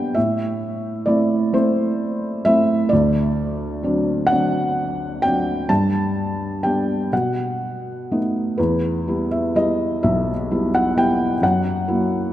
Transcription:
0.00 0.12 G2 medium
0.00 0.18 G3 soft
0.00 0.18 B3 soft
0.00 0.18 D4 soft
0.00 0.18 F#5 medium
0.00 0.17 G5 medium
0.15 2.87 A2 medium
0.15 1.03 E5 medium
1.06 1.52 A3 soft
1.06 1.52 C4 soft
1.06 1.53 E4 soft
1.06 1.54 D5 medium
1.53 2.43 A3 soft
1.53 2.43 C4 soft
1.53 2.43 E4 soft
1.53 2.48 C5 medium
2.45 2.90 A3 medium
2.45 2.90 C4 soft
2.45 2.90 E4 medium
2.45 2.88 E5 loud
2.89 5.65 D2 medium
2.89 4.32 D5 medium
3.83 4.30 F#3 soft
3.83 4.29 C4 soft
3.83 4.30 D4 medium
4.27 5.24 F#5 medium
4.31 5.21 F#3 soft
4.31 5.20 C4 soft
4.31 5.21 D4 medium
5.22 5.68 F#3 soft
5.22 5.68 C4 soft
5.22 5.69 D4 soft
5.22 5.70 G5 medium
5.69 7.09 G2 medium
5.69 6.60 A5 medium
6.63 7.11 G3 soft
6.63 7.11 B3 soft
6.63 7.12 D4 soft
6.63 7.13 G5 medium
7.13 8.54 B2 medium
7.13 8.18 F#5 medium
8.11 8.58 A3 soft
8.11 8.58 B3 soft
8.11 8.58 D#4 soft
8.58 11.39 E2 medium
8.58 9.26 B4 medium
9.07 9.53 G3 soft
9.07 9.54 B3 soft
9.07 9.54 E4 soft
9.31 9.53 E5 medium
9.55 10.31 G3 soft
9.55 10.31 B3 soft
9.55 10.31 E4 soft
9.55 10.00 D#5 medium
10.03 11.39 B1 medium
10.03 10.69 E5 medium
10.51 10.95 G3 soft
10.51 10.96 B3 soft
10.51 10.96 E4 soft
10.75 10.98 F#5 medium
10.97 11.34 G3 soft
10.97 11.34 B3 soft
10.97 11.34 E4 soft
10.97 11.45 G5 medium
11.41 12.32 F#2 medium
11.41 12.32 F#5 medium
11.88 12.31 F#3 soft
11.88 12.31 A#3 soft
11.88 12.32 E4 soft

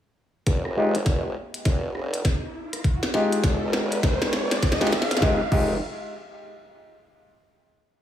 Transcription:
0.47 1.34 F1 medium
0.47 kick medium
0.47 snare soft
0.47 closed hi-hat medium
0.47 riser medium
0.65 cross-stick medium
0.76 0.95 G#3 medium
0.76 0.95 D#4 medium
0.76 0.95 F4 medium
0.76 0.95 G4 medium
0.95 closed hi-hat medium
1.06 kick medium
1.06 snare medium
1.06 closed hi-hat medium
1.54 closed hi-hat medium
1.65 2.23 F1 loud
1.65 kick loud
1.65 snare medium
1.65 closed hi-hat medium
1.95 cross-stick soft
2.14 closed hi-hat medium
2.25 kick loud
2.25 snare medium
2.25 closed hi-hat medium
2.73 cross-stick soft
2.73 closed hi-hat medium
2.84 kick loud
2.84 closed hi-hat medium
3.03 snare medium
3.14 4.77 G#3 medium
3.14 4.77 D#4 medium
3.14 4.77 F4 medium
3.14 4.77 G4 medium
3.14 snare medium
3.33 closed hi-hat medium
3.44 3.59 F1 loud
3.44 kick loud
3.44 snare medium
3.44 closed hi-hat medium
3.62 4.19 F1 medium
3.73 snare medium
3.92 closed hi-hat medium
4.03 kick loud
4.03 snare medium
4.03 closed hi-hat medium
4.22 4.61 F1 medium
4.22 snare medium
4.33 snare loud
4.51 snare medium
4.51 closed hi-hat medium
4.63 5.20 G#1 medium
4.63 kick loud
4.63 snare loud
4.63 closed hi-hat medium
4.72 snare medium
4.81 4.93 G#3 medium
4.81 4.93 D#4 medium
4.81 4.93 F4 medium
4.81 4.93 G4 loud
4.81 snare medium
4.87 snare medium
4.93 snare loud
5.02 snare medium
5.11 snare loud
5.11 closed hi-hat medium
5.17 snare loud
5.22 5.41 F1 medium
5.22 5.41 G#3 medium
5.22 5.41 D#4 medium
5.22 5.41 F4 medium
5.22 5.41 G4 loud
5.22 kick loud
5.22 snare medium
5.52 5.79 F1 loud
5.52 5.75 G#3 medium
5.52 5.75 D#4 medium
5.52 5.75 F4 medium
5.52 5.75 G4 loud
5.52 kick loud
5.52 crash medium

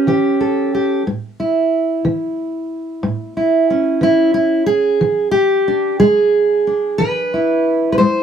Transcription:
0.00 1.02 C#4 medium
0.00 0.40 B4 medium
0.07 0.66 E3 medium
0.07 0.73 G4 medium
0.41 1.02 A4 medium
0.75 1.02 G4 medium
1.07 1.65 A2 medium
1.40 3.36 E4 soft
2.05 2.64 E3 medium
3.03 3.63 A2 medium
3.37 4.03 E4 soft
3.70 4.98 C#4 soft
4.01 4.61 E3 medium
4.01 4.33 E4 medium
4.34 4.66 E4 medium
4.66 5.31 G#4 medium
5.01 5.61 E3 medium
5.31 5.99 G4 medium
5.68 6.67 D4 soft
6.00 6.60 G#3 medium
6.00 7.32 G#4 medium
6.67 8.22 D4 soft
6.98 7.60 E3 medium
6.98 7.91 B4 medium
7.34 8.22 E4 soft
7.92 7.97 B4 medium
7.98 8.22 G#3 medium
7.98 8.22 C5 medium

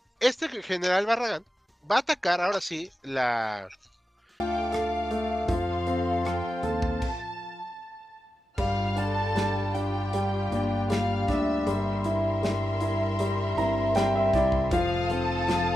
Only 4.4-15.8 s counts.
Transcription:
4.40 5.45 D2 medium
4.40 5.45 D3 medium
4.40 5.49 D3 medium
4.40 5.11 A3 soft
4.40 5.56 D4 soft
4.40 5.51 F4 medium
4.40 6.25 F4 medium
4.40 4.71 A4 soft
4.40 5.45 A4 medium
4.40 6.25 A4 medium
4.40 6.98 F5 medium
4.40 4.73 G5 medium
4.40 5.45 D6 medium
4.72 5.46 A4 medium
4.72 5.46 F5 medium
4.72 cross-stick loud
4.72 closed hi-hat medium
5.11 5.48 A3 medium
5.11 closed hi-hat medium
5.48 6.40 F2 loud
5.48 6.98 F3 medium
5.48 7.60 F3 medium
5.48 7.01 A4 medium
5.48 6.22 F5 medium
5.48 7.00 C6 medium
5.48 kick medium
5.48 closed hi-hat medium
5.87 6.99 C4 medium
5.87 closed hi-hat medium
6.25 7.10 C4 medium
6.25 7.00 F4 medium
6.25 6.62 F4 medium
6.25 7.10 A4 medium
6.25 6.64 G5 medium
6.25 cross-stick medium
6.25 closed hi-hat medium
6.63 6.99 D#2 medium
6.63 7.59 F4 medium
6.63 7.01 A4 medium
6.63 8.20 A5 medium
6.63 closed hi-hat medium
6.82 kick medium
7.02 kick medium
7.02 crash medium
8.57 10.48 G1 medium
8.57 11.65 G2 medium
8.57 9.34 G3 medium
8.57 11.64 F4 medium
8.57 11.63 G4 medium
8.57 8.94 F5 medium
8.57 11.64 G5 medium
8.57 8.95 F6 medium
8.57 kick medium
8.57 crash medium
8.96 10.51 D4 medium
8.96 9.73 D4 soft
8.96 9.75 A4 medium
8.96 9.74 A5 loud
8.96 closed hi-hat medium
9.35 10.12 G3 medium
9.35 snare medium
9.35 closed hi-hat medium
9.75 10.51 D4 soft
9.75 10.87 G4 medium
9.75 10.86 G5 medium
9.75 closed hi-hat medium
10.13 10.89 G3 soft
10.13 closed hi-hat medium
10.51 11.24 G1 medium
10.51 12.08 A#3 medium
10.51 11.74 D4 medium
10.51 11.27 D4 medium
10.51 12.08 A#4 medium
10.51 closed hi-hat medium
10.90 11.64 G3 medium
10.90 11.29 F5 medium
10.90 11.29 F6 medium
10.90 snare loud
10.90 closed hi-hat medium
11.28 11.64 D2 medium
11.28 11.66 D4 medium
11.28 12.06 E5 medium
11.28 12.06 E6 medium
11.28 kick medium
11.28 snare soft
11.28 closed hi-hat medium
11.66 13.53 G1 medium
11.66 14.72 G2 medium
11.66 12.41 G3 medium
11.66 14.69 A#4 medium
11.66 14.69 E5 medium
11.66 14.69 C6 medium
11.66 closed hi-hat medium
12.04 13.56 E4 medium
12.04 12.80 E4 medium
12.04 closed hi-hat medium
12.43 13.18 G3 medium
12.43 13.57 A#4 medium
12.43 snare loud
12.43 closed hi-hat medium
12.80 13.56 E4 medium
12.80 closed hi-hat medium
13.19 13.94 G3 medium
13.19 closed hi-hat medium
13.57 14.29 G1 loud
13.57 15.76 C4 medium
13.57 14.34 E4 medium
13.57 14.79 E4 medium
13.57 14.80 A#4 medium
13.57 13.93 A#5 medium
13.57 closed hi-hat medium
13.95 14.70 G3 medium
13.95 14.13 G5 medium
13.95 snare loud
13.95 closed hi-hat medium
14.16 14.33 E5 medium
14.33 14.69 C2 medium
14.33 14.71 E4 medium
14.33 14.70 D5 medium
14.33 kick medium
14.33 snare soft
14.33 closed hi-hat medium
14.52 kick medium
14.71 15.76 F1 loud
14.71 15.76 F3 medium
14.71 15.47 F3 medium
14.71 15.76 A4 medium
14.71 15.07 F5 loud
14.71 15.76 F5 medium
14.71 15.76 D#6 medium
14.71 15.07 F6 medium
14.71 kick loud
14.71 closed hi-hat medium
15.09 15.76 C4 medium
15.09 15.76 D#4 medium
15.09 15.76 A4 loud
15.09 15.76 A5 loud
15.09 closed hi-hat medium
15.48 15.76 F3 medium
15.48 15.76 A4 medium
15.48 snare medium
15.48 closed hi-hat medium

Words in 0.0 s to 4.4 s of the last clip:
este general Barragán va a atacar ahora sí la,